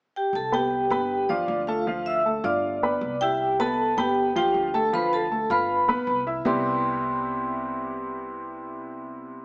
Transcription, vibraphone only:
0.16 0.34 G4 medium
0.16 0.33 G5 medium
0.35 0.44 A4 medium
0.35 0.44 A5 medium
0.54 0.89 G4 medium
0.54 0.91 G5 medium
0.92 1.28 G4 medium
0.92 1.27 G5 medium
1.29 1.65 D5 medium
1.29 1.65 D6 medium
1.67 2.04 F4 medium
1.67 2.07 F5 medium
2.06 2.42 E5 medium
2.06 2.42 E6 medium
2.45 3.23 D5 medium
2.45 3.18 D6 medium
3.21 3.57 G4 medium
3.21 3.56 G5 medium
3.60 3.96 A4 medium
3.60 3.99 A5 loud
3.98 4.34 G4 medium
3.98 4.33 G5 medium
4.36 4.72 G4 medium
4.36 4.75 G5 medium
4.74 4.92 A4 medium
4.74 4.92 A5 medium
4.94 5.03 B4 medium
4.94 5.02 B5 loud
5.13 5.49 A4 medium
5.13 5.48 A5 loud
5.51 6.24 B4 medium
5.51 6.23 B5 medium
6.47 9.45 C6 medium

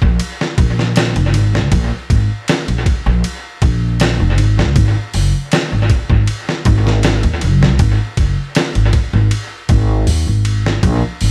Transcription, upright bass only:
0.02 0.18 A#1 loud
0.58 1.15 A#1 loud
1.16 1.33 F1 medium
1.33 1.55 G#1 loud
1.54 1.69 C#2 medium
1.72 1.89 A#1 loud
2.10 2.27 G#1 medium
2.68 2.84 A#1 medium
3.06 3.22 A#1 loud
3.62 4.19 A#1 loud
4.20 4.37 F1 medium
4.37 4.59 G#1 medium
4.57 4.73 C#2 medium
4.76 4.93 G#1 loud
5.14 5.31 F#1 medium
5.72 5.88 G#1 medium
6.10 6.25 G#1 loud
6.66 7.23 G#1 loud
7.24 7.43 D#2 medium
7.42 7.63 F#1 medium
7.61 7.77 C2 medium
7.79 7.97 G#1 loud
8.17 8.35 F#1 medium
8.75 8.91 G#1 medium
9.13 9.29 G#1 loud
9.69 10.06 G#1 loud
10.07 10.24 D#2 medium
10.27 10.80 G#1 medium
10.83 11.00 A#1 loud
11.21 11.31 G#1 medium

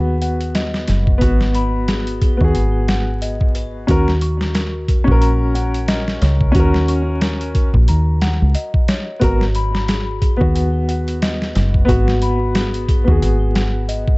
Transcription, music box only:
0.00 0.20 G#5 medium
0.22 0.52 F#5 medium
0.55 0.86 D#5 medium
0.88 1.20 B4 medium
1.21 1.54 F#4 medium
1.55 1.87 B5 medium
1.88 2.19 G#4 medium
2.21 2.54 G#4 medium
2.55 2.87 G#5 medium
2.88 3.19 F#5 medium
3.22 3.52 D#5 medium
3.55 3.87 B4 medium
3.89 4.20 F#4 medium
4.22 4.54 C#6 medium
4.55 4.85 A#4 medium
4.88 5.20 A#4 medium
5.21 5.54 A#5 medium
5.55 5.86 F#5 medium
5.88 6.19 D#5 medium
6.22 6.54 C#5 loud
6.55 6.87 F#4 medium
6.89 7.20 C#6 medium
7.22 7.52 A#4 loud
7.55 7.87 A#4 medium
7.88 8.20 A#5 medium
8.22 8.52 F#5 medium
8.55 8.86 D#5 medium
8.88 9.20 C#5 medium
9.22 9.54 F#4 medium
9.55 9.87 B5 medium
9.89 10.19 G#4 medium
10.22 10.54 G#4 medium
10.55 10.87 G#5 medium
10.89 11.19 F#5 medium
11.22 11.53 D#5 medium
11.55 11.87 B4 loud
11.88 12.20 F#4 medium
12.22 12.54 B5 medium
12.55 12.86 G#4 medium
12.89 13.21 G#4 medium
13.22 13.54 G#5 medium
13.55 13.86 F#5 medium
13.89 14.18 D#5 medium

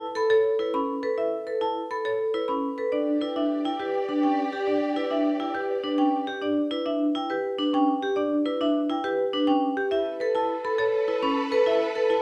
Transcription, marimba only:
0.16 0.35 B5 medium
0.30 0.49 A4 loud
0.60 0.79 B4 medium
0.74 0.93 B5 loud
1.03 1.22 A4 medium
1.18 1.37 E5 medium
1.47 1.66 B4 medium
1.61 1.80 A5 loud
1.91 2.10 B5 medium
2.05 2.24 A4 loud
2.34 2.53 B4 medium
2.48 2.68 B5 loud
2.78 2.97 A4 medium
2.92 3.11 D5 medium
3.21 3.40 B4 medium
3.36 3.55 E5 medium
3.65 3.84 G5 medium
3.79 3.99 G4 loud
4.09 4.28 B4 medium
4.23 4.42 G5 loud
4.53 4.72 G4 medium
4.67 4.86 D5 medium
4.96 5.15 B4 medium
5.11 5.30 E5 medium
5.40 5.59 G5 medium
5.54 5.74 G4 loud
5.84 6.03 B4 medium
5.98 6.17 G5 loud
6.29 6.47 G4 medium
6.42 6.61 D5 medium
6.71 6.90 B4 medium
6.86 7.05 E5 medium
7.16 7.34 G5 medium
7.30 7.49 G4 loud
7.59 7.78 B4 medium
7.74 7.92 G5 loud
8.03 8.22 G4 medium
8.16 8.36 D5 loud
8.45 8.65 B4 medium
8.61 8.80 E5 medium
8.90 9.09 G5 medium
9.04 9.23 G4 loud
9.34 9.52 B4 medium
9.47 9.67 G5 loud
9.77 9.96 G4 medium
9.91 10.10 E5 loud
10.20 10.39 B4 medium
10.35 10.54 A5 loud
10.64 10.83 B5 medium
10.78 10.98 A4 loud
11.08 11.27 B4 medium
11.23 11.42 B5 loud
11.52 11.71 A4 loud
11.67 11.86 E5 loud
11.96 12.15 B4 medium
12.11 12.22 A5 loud

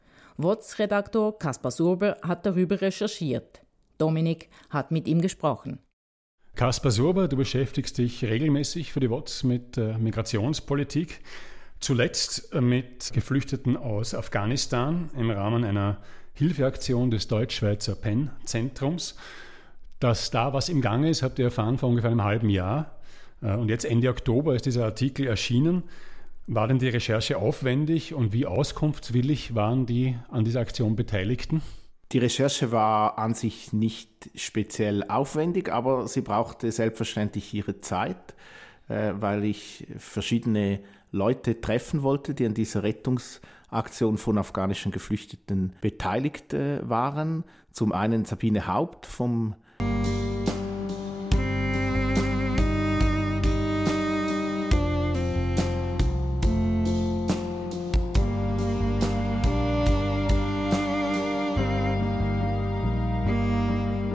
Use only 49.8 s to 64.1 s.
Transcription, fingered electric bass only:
49.80 51.28 G1 medium
51.32 51.91 G1 loud
51.95 52.54 G1 loud
52.58 52.98 G1 loud
53.01 54.67 G1 loud
54.71 55.31 F1 loud
55.36 55.96 F1 medium
56.00 56.40 C2 medium
56.42 58.11 F1 medium
58.15 58.76 G1 medium
58.80 59.40 G1 medium
59.44 59.84 A#1 medium
59.87 61.53 G1 medium
61.57 62.16 G1 loud
62.20 62.79 G1 medium
62.83 63.22 A#1 loud
63.24 64.14 G1 loud

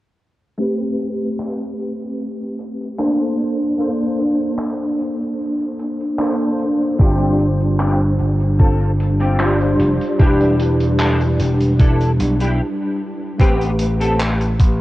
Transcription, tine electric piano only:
0.58 2.94 A3 medium
0.58 2.95 C4 medium
0.58 2.95 G4 medium
0.58 2.96 B4 medium
2.98 3.74 A#3 medium
2.98 3.75 D4 medium
2.98 3.75 A4 medium
2.98 3.75 C5 loud
3.78 6.14 A#3 medium
3.78 6.15 D4 medium
3.78 6.15 A4 medium
3.78 6.16 C5 medium
6.19 6.95 A#3 medium
6.19 6.95 D4 medium
6.19 6.95 A4 medium
6.19 6.95 C5 loud
6.98 9.34 G3 medium
6.98 9.35 D4 medium
6.98 9.35 F4 medium
6.98 9.36 C5 medium
9.39 10.15 G3 loud
9.39 10.15 D4 medium
9.39 10.15 F4 medium
9.39 10.15 C5 loud
10.18 12.54 G3 medium
10.18 12.55 D4 medium
10.18 12.55 E4 medium
10.18 12.56 B4 loud
13.38 14.80 A3 medium
13.38 14.80 G4 medium
13.38 14.80 B4 medium

